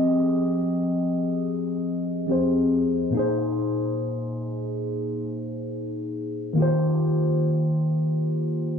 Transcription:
tine electric piano
Already playing: F3 C4 G4 G#4 D#5
2.27 F3 C4 G4 G#4
2.32 C5
3.10 A#2 A#3
3.15 D#4 G#4
3.19 C5
6.53 D#3 A#3
6.58 F4 G4
6.62 C5

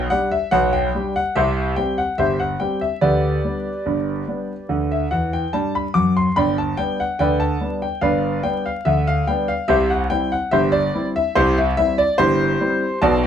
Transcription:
grand piano
Already playing: G5
0.10 G3 D4 G4 F#5
0.31 E5
0.51 B1 B2 F#5
0.73 G5
0.95 G3 D4 G4
1.16 F#5
1.36 C2 C3 G4 C5 E5
1.76 G3 C4 G4 G5
1.98 F#5
2.18 G1 G2 G4 C5 E5
2.40 F#5
2.60 G3 C4 G4 G5
2.81 E5
3.01 D2 D3 G4 B4 D5
3.44 G3 B3 D4
3.86 G1 G2
4.28 G3 B3 D4
4.69 D2 D3
4.92 E5
5.11 E2 E3 F#5
5.33 G5
5.53 G2 G3 A5
5.75 B5
5.94 F#2 F#3 D6
6.17 C6
6.36 G1 G2 D5 G5 B5
6.58 A5
6.77 G3 B3 D4 G5
7.00 F#5
7.19 D2 D3 B4 D5 G5
7.40 A5
7.61 G3 B3 D4
7.82 G5
8.01 G1 G2 B4 D5 F5
8.43 G3 B3 D4 G5
8.66 F5
8.85 D2 D3 E5
9.07 F5
9.27 G3 B3 D4 G5
9.48 F5
9.68 C2 C3 G4 C5 E5
9.90 F#5
10.10 G3 C4 E4 G5
10.32 F#5
10.51 G1 G2 G4 C5 E5
10.72 D5
10.95 G3 C4 E4
11.16 E5
11.36 C2 C3 E4 G4 C5
11.58 E5
11.77 G3 C4 E4 E5
11.98 D5
12.18 G1 G2 E4 G4 C5
12.61 G3 C4 E4
13.02 B1 B2 D5 A5

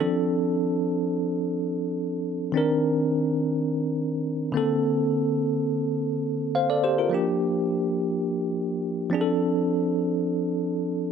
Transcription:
tine electric piano
Already playing: C4
0.00 F3 D4 A4
2.52 D#3 C4 D4
2.57 A#4
4.52 D3 A#3 C4
4.57 A4
6.55 C5 F5
6.70 A4 D5
6.84 G4 C5
6.98 F4 A#4
7.10 F3 A#3 D4
7.15 G4
9.10 F3 C4 D4
9.14 G#4
9.21 A4

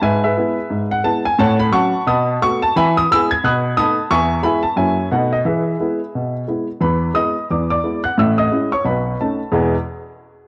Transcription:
grand piano
0.02 G#2 B4 E5 G#5
0.24 G#4 B4 E5
0.37 G#3 B3 E4
0.70 G#2
0.91 F#5
1.04 G#3 B3 E4 A5
1.25 G#5
1.39 A2 C#5 F#5 A5
1.60 B5
1.72 F#3 C#4 F#4 F#5 A5 C#6
2.07 B2 A5 B5 D#6
2.42 A3 B3 F#4 C#6
2.62 A5
2.76 E3 E5 G#5 B5
2.97 D#6
3.11 G#3 B3 E4 G#5 B5 E6
3.31 G#6
3.44 B2 B5 D#6 F#6
3.77 A3 B3 D#4 A5 B5 D#6
4.10 E2 E5 G#5 C#6
4.43 G#3 B3 E4 E5 G#5 B5
4.63 A5
4.76 F#2 F#3 A#3 E4 C#5 E5 G#5
5.11 B2 A3 B3 D#4 B4 D#5 F#5
5.33 D#5
5.45 E3 G#4 B4 E5
5.80 G#3 B3 E4
6.15 B2
6.48 G#3 B3 E4
6.81 E2 E3 B4 B5
7.14 G#3 B3 E4 D#5 D#6
7.50 E2 E3 D5 D6
7.71 D5 D6
7.84 G#3 B3 E4
8.04 F#5 F#6
8.18 A1 A2 E5 E6
8.38 D#5 D#6
8.52 G#3 C#4 E4
8.72 C#5 C#6
8.84 B1 B2 B4 B5
9.20 A3 C#4 D#4 A4 A5
9.52 E2 B2 G#3 B3 E4 G#4 G#5

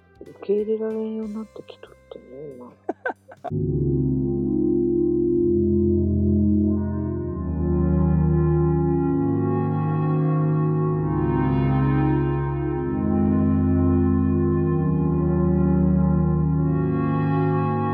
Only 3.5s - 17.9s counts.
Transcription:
ambient pad
Already playing: C#2 C#3 C4 D#4 F4
5.25 F2 C3 G#3 D#4
7.11 D#2 D#3 F#3 C#4 F4
8.97 G#2 D#3 A#3 F#4
10.83 C#2 C#3 C4 D#4 F4
12.69 F2 D#3 G#3 C4 F4
14.55 D#2 F#3 C#4
16.41 G#2 A#3 C#4 F#4

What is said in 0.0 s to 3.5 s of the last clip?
け入れられんようになってきとってね、今。